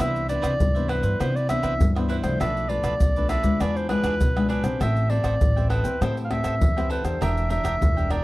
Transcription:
0.00 C2 C3 E3 B3 D4 E4 B4 C5 E5, pandeiro, tamborim, shaker, surdo
0.16 pandeiro, shaker
0.28 E3 B3 D4 E4 B4 C5 D5 E5, pandeiro, shaker
0.42 C2 E4 B4 C5 E5, pandeiro, tamborim, shaker, surdo
0.60 C2 G2, pandeiro, shaker, surdo
0.75 E3 B3 D4 B4 C5 E5, pandeiro, shaker
0.88 E4 B4 C5 E5, pandeiro, tamborim
1.02 G2 B4 C5 E5, pandeiro, shaker, surdo
1.20 C3 E3 B3 D4 E4 B4 C5 E5, pandeiro, tamborim, shaker, surdo
1.36 D5, pandeiro, shaker
1.49 E3 B3 D4 E4 B4 C5 E5, pandeiro, tamborim, shaker, surdo
1.62 C2 E4 B4 C5 E5, pandeiro, tamborim, shaker, surdo
1.81 G2, pandeiro, shaker, surdo
1.95 E3 B3 D4 B4 C5 E5, pandeiro, tamborim, shaker
2.09 E4 B4 C5 E5, pandeiro
2.23 C2 F3 A3 D4 C5, pandeiro, tamborim, shaker, surdo
2.40 B1 B2 F4 A4 B4 D5 E5, pandeiro, tamborim, shaker, surdo
2.57 pandeiro, shaker
2.69 F3 A3 D4 F4 A4 B4 D5, pandeiro
2.83 B1 F4 A4 B4 D5, pandeiro, tamborim, shaker, surdo
3.00 B1 B2, pandeiro, shaker, surdo
3.16 F3 A3 D4 A4 B4 D5, pandeiro, shaker
3.29 F4 A4 B4 D5 E5, pandeiro, tamborim, shaker
3.43 D2 G#3 D4 F4 A4 B4 D5, pandeiro, shaker, surdo
3.60 E2 E3 D4 G#4 B4 D5 E5, pandeiro, tamborim, shaker, surdo
3.76 C5, pandeiro, shaker
3.89 G#3 D4 F4 G#4 B4 E5, pandeiro, tamborim, surdo
4.03 E2 D4 G#4 B4 E5, pandeiro, tamborim, shaker, surdo
4.21 B1 B2, pandeiro, shaker, surdo
4.36 G#3 D4 F4 G#4 B4 E5, pandeiro, tamborim, shaker
4.49 D4 G#4 B4 E5, pandeiro
4.64 B1 C4 G4 B4 C5, pandeiro, tamborim, shaker, surdo
4.80 A1 A3 A4 C5 E5 G5, pandeiro, tamborim, shaker, surdo
4.96 pandeiro, shaker
5.09 C4 G4 A4 B4 C5 D5 E5 G5, pandeiro
5.24 A1 A4 C5 E5 G5, pandeiro, tamborim, shaker, surdo
5.41 A1 E3, pandeiro, shaker, surdo
5.56 C4 G4 B4 C5 E5 G5, pandeiro, shaker
5.70 A4 B4 C5 E5 G5, pandeiro, tamborim
5.84 E2 C4 G4 B4 C5 E5 G5, pandeiro, shaker, surdo
6.01 A2 A3 C4 G4 A4 B4 C5 E5 G5, pandeiro, tamborim, shaker, surdo
6.17 pandeiro, shaker
6.25 F5
6.30 C4 G4 A4 B4 C5 E5 G5, pandeiro, tamborim, surdo
6.44 A1 A4 C5 E5 G5, pandeiro, tamborim, shaker, surdo
6.61 E2 E3, pandeiro, shaker, surdo
6.77 C4 G4 B4 C5 E5 G5, pandeiro, tamborim, shaker
6.90 A4 B4 C5 E5 G5, pandeiro
7.04 E2 D4 G4 A#4 C5, pandeiro, tamborim, shaker, surdo
7.21 E1 E3 D4 A#4 E5 G5, pandeiro, tamborim, shaker, surdo
7.38 pandeiro, shaker
7.49 D4 G4 A#4 E5 G5, pandeiro, shaker
7.64 E1 D4 A#4 E5 G5, pandeiro, tamborim, shaker, surdo
7.81 E1 E3, pandeiro, shaker, surdo
7.97 D4 G4 A#4 E5 G5, pandeiro, shaker
8.10 D4 A#4 D5 E5 G5, pandeiro, tamborim

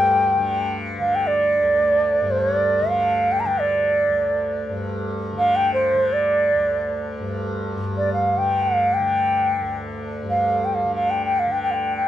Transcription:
Already playing: D2 G2 D3 G5
0.36 D3
0.99 D3 F5
1.15 G5
1.27 D5
1.60 D2
2.21 G2
2.31 C5
2.40 C#5
2.55 D5
2.82 D3
2.89 F5
3.32 G5
3.40 A#5
3.45 D3 G5
3.60 D5
4.08 D2
4.69 G2
5.33 D3
5.38 F5
5.56 G5
5.73 C5
5.94 D3
6.13 D5
6.54 D2
7.20 G2
7.77 G2
7.97 D5
8.13 F5
8.36 D3 G5
8.62 F5
8.94 G5
8.99 D3
9.60 D2
10.23 G2
10.29 F5
10.65 G5
10.74 F5
10.84 D3
10.95 F5
11.10 G5
11.25 G5
11.39 F5
11.47 D3
11.52 G5
11.63 G5
11.71 F5 G5
11.84 G5
11.97 G5

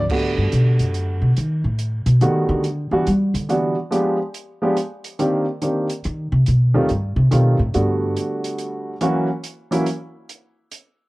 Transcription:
0.10 D3 A3 B3 F#4 G4, kick, crash
0.38 G2
0.52 B2, closed hi-hat
0.79 F#2, closed hi-hat
0.94 closed hi-hat
1.22 B2
1.37 D#3, closed hi-hat
1.64 A2
1.79 closed hi-hat
2.06 B2, closed hi-hat
2.21 D#3 G3 A3 B3 F#4, closed hi-hat
2.49 D3
2.64 closed hi-hat
2.91 E3 G3 B3 D4 F#4
3.07 G3, closed hi-hat
3.34 D3, closed hi-hat
3.49 E3 G3 B3 D4 F#4, closed hi-hat
3.91 F3 G#3 B3 D4 G4, closed hi-hat
4.34 closed hi-hat
4.62 F3 G#3 B3 D4 G4
4.77 closed hi-hat
5.04 closed hi-hat
5.19 D#3 A#3 C4 D4 G4, closed hi-hat
5.62 D#3 A#3 C4 D4 G4, closed hi-hat
5.89 closed hi-hat
6.04 D#3, closed hi-hat
6.32 C3
6.46 B2, closed hi-hat
6.74 D#2 D#3 G3 A3 C4 F4
6.89 G2, closed hi-hat
7.16 C3
7.31 B2 D#3 G3 A3 C4 F4, closed hi-hat
7.59 A2
7.74 G2 D3 G3 A3 B3 F#4, closed hi-hat
8.16 closed hi-hat
8.44 closed hi-hat
8.58 closed hi-hat
9.01 E3 F#3 A#3 C#4 F#4, closed hi-hat
9.44 closed hi-hat
9.71 E3 F#3 A#3 C#4 E4, closed hi-hat
9.86 closed hi-hat
10.29 closed hi-hat
10.72 closed hi-hat

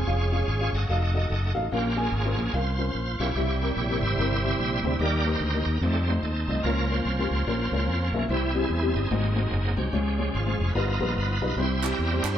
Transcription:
Already playing: G#4 C#5
0.07 F1 G#3 C#4 F4 G#4 F5
0.32 C#4 F4 G#4 F5
0.48 G#1 C#5
0.61 C#4 F4 G#4 F5
0.73 G1 F#4 A4 D#5
0.89 F1 A3 D#4 F#4 A4 F5
1.14 D#4 F#4 A4 D#5
1.30 F#1
1.54 A1 D#4 F#4 A4 F5
1.72 A#1 A#2 A#3 C#4 F4 G4 A#4 F5
1.96 C#4 F4 G#4 A#4 G#5
2.12 G#1
2.25 C#4 F4 A#4 C5
2.37 A#1 A#3 C#4 F4 G#4
2.54 C2 C#4 F4 A#4 C5 F5
2.79 C#4 F4 A#4 C5
2.95 A#1
3.19 B1 C#4 E4 F4 G4 A#4 C#5 F5
3.36 C2 C3 G3 C4 E4 G4 E5
3.62 C4 E4 G4 A#4
3.77 A#1 C#5
3.89 C4 E4 G4 A#4
4.01 G#1 G4 C5 E5
4.18 G1 C4 E4 G4 A#4
4.44 C4 E4 G4 E5
4.59 A#1
4.83 D2 C4 E4 G4 C5
4.99 D#2 D#3 G3 A#3 D#4 G4 A#4 D5 D#5
5.24 A#3 D#4 G4 C5
5.41 D2
5.54 A#3 D#4 G4 D#5
5.65 D#2 A#4
5.81 F2 G3 A3 C4 D#4 F4 A4 C5
6.07 A3 D#4 F4 C5
6.23 D#2 C4 D#4 A4
6.48 C2 A3 D#4 F4 D#5
6.63 C#2 C#3 F3 A#3 C#4 F4 A#4 C#5
6.87 A#3 C#4 F4 C5 C#5
7.05 C2
7.19 A#3 C#4 F4 G4
7.31 C#2
7.47 A#1 A#3 C#4 F4 C#5
7.72 C#2 A#3 C#4 F4 C#5
7.88 F2
8.13 B1 A#3 C#4 F4 E5
8.29 C2 C3 E3 G3 C4 E4 G4 C5
8.55 G3 C4 E4 G4 G#4
8.70 E2
8.82 G3 C4 E4 G4
8.95 G1 C4 D#4 G#4
9.11 G#1 G#2 F#3 G#3 A#3 C4 D#4 F#4 C5
9.36 G#3 D#4 F#4 C5
9.52 F#1
9.77 C2 G#3 C#4 D#4 F#4 G4 C5
9.93 C#2 C#3 F3 G#3 C#4 F4 C#5
10.18 G#3 C#4 F4 C#5
10.35 G#1 G#3 C#4 F4
10.46 G#3 C#4 F4 C5
10.59 F1
10.69 B4
10.74 G1 G2 F3 G3 B3 D#4 F4 A#4 B4
11.00 A#1 G3 D#4 F4 B4
11.17 G1 D#4 F4 B4
11.41 B1 G3 D#4 F4 B4
11.57 C2 C3 G3 C4 E4 G4 C5
11.82 G3 C4 E4 G4 A#4, clap
11.99 E2 A#4
12.11 G3 C4 E4 C5
12.24 G2 C5, clap

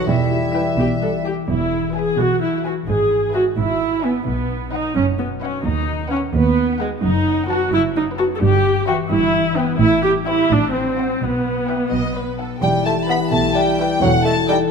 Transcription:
Already playing: B3 B4
0.07 E1 E2 E3 G3 E4 E5
0.29 G3 E4
0.52 G3 E4 B4 G5
0.77 B1 B2 G4 E5
0.99 G3 E4 A4 B4
1.23 G3 E4 G4 G5
1.48 E1 E2 E3 E4
1.71 G#4
1.95 B3 G#4 B4 E5 G#5
2.18 B1 B2 E4 F#4
2.41 E4 B4
2.64 F#4 G#4 B4 E5 G#5
2.87 G#1 G#2 G#4
3.11 E4
3.34 G#3 F#4 B4 E5 G#5
3.57 G#1 G#2 B3 E4
3.80 G#4
4.03 B3 E4 B4 E5 G#5
4.26 B1 B2 B3
4.50 D#4
4.73 F#3 D#4 B4 D#5 F#5
4.95 F#1 F#2 B3 C#4
5.19 B3 F#4
5.42 C#4 D#4 B4 D#5 F#5
5.65 D#2 D#3 D#4
5.88 F#4
6.11 B3 C#4 B4 F#5
6.34 D#2 B3 D#4
6.57 B4
6.80 G#3 F#4 B4 F#5
7.03 F#1 F#2 D#4
7.26 B3
7.49 F#3 F#4 B4 F#5 A5
7.72 F#1 F#2 A3 E4
7.94 D#4 F#4
8.17 B3 F#4 B4 F#5 A5
8.35 A4
8.41 G1 G2 G4
8.64 B3
8.87 E3 F#4 B4 E5 G5
9.10 G1 G2 G3 E4
9.34 E4
9.56 B3 B4 E5 G5
9.79 A1 A2 E4
10.03 G3 G4
10.26 C4 E4 C5 E5 G5
10.49 A1 A2 D4
10.72 F#3 C4
10.96 C4 F#4 C5 F#5
11.20 B1 B2 B3
11.44 B3
11.68 E4 G4 B4 E5 G5
11.91 B1 B2 D#5
12.15 B3 B4
12.38 D#4 F#4 A4 F#5
12.62 E1 E2 E3 G3 E4 G4 G5
12.85 A3 E4 E5 A5
13.09 B3 E4 B4 E5 B5
13.32 B1 B2 A3 E5 A5
13.55 G3 E4 B4 E5 G5
13.78 E4 G4 B4 E5
14.02 E1 E2 E3 F#3 A4 F#5
14.24 A3 D#4 A4 D#5 A5
14.48 G3 D#4 A4 B4 D#5 G5

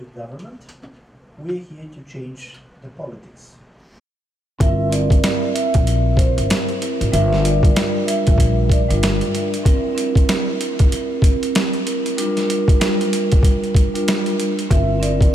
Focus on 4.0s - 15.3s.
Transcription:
4.59 G1 C4 E4 A#4 E5, kick, closed hi-hat
4.90 C4 E4 A#4 D5, closed hi-hat
5.10 kick, closed hi-hat
5.24 snare, closed hi-hat
5.54 E5, closed hi-hat
5.74 A#1, kick, closed hi-hat
5.87 closed hi-hat
6.16 C5, kick, closed hi-hat
6.37 G1, closed hi-hat
6.50 snare, closed hi-hat
6.69 closed hi-hat
6.80 C4 E4 A#4, closed hi-hat
7.01 G#1, closed hi-hat
7.12 G1 G3 D4 F4 A#4 E5, closed hi-hat
7.33 snare
7.45 D5, closed hi-hat
7.63 kick, closed hi-hat
7.75 G3 D4 F4 A#4, snare, closed hi-hat
8.07 E5, closed hi-hat
8.27 A#1, kick, closed hi-hat
8.38 kick, closed hi-hat
8.69 D5, kick, closed hi-hat
8.89 G1 G3 D4 F4 A#4, closed hi-hat
9.03 snare, closed hi-hat
9.21 closed hi-hat
9.35 closed hi-hat
9.54 closed hi-hat
9.64 C4 E4 A#4, kick, closed hi-hat
9.95 C4 E4 A#4, closed hi-hat
10.15 kick, closed hi-hat
10.29 snare, closed hi-hat
10.61 closed hi-hat
10.79 kick, closed hi-hat
10.92 closed hi-hat
11.22 kick, closed hi-hat
11.43 closed hi-hat
11.55 snare, closed hi-hat
11.73 closed hi-hat
11.85 C4 E4 A#4, closed hi-hat
12.06 closed hi-hat
12.17 G3 D4 F4 A#4, closed hi-hat
12.37 snare, closed hi-hat
12.50 closed hi-hat
12.68 kick, closed hi-hat
12.80 G3 D4 F4 A#4, snare, closed hi-hat
13.01 closed hi-hat
13.13 closed hi-hat
13.32 kick, closed hi-hat
13.43 kick, closed hi-hat
13.64 closed hi-hat
13.75 kick, closed hi-hat
13.94 G3 D4 F4 A#4, closed hi-hat
14.08 snare, closed hi-hat
14.26 closed hi-hat
14.40 closed hi-hat
14.59 closed hi-hat
14.69 G1 C4 E4 A#4 E5, kick, closed hi-hat
15.00 C4 E4 A#4 D5, closed hi-hat
15.21 kick, closed hi-hat

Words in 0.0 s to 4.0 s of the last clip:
the government, we're here to change the politics.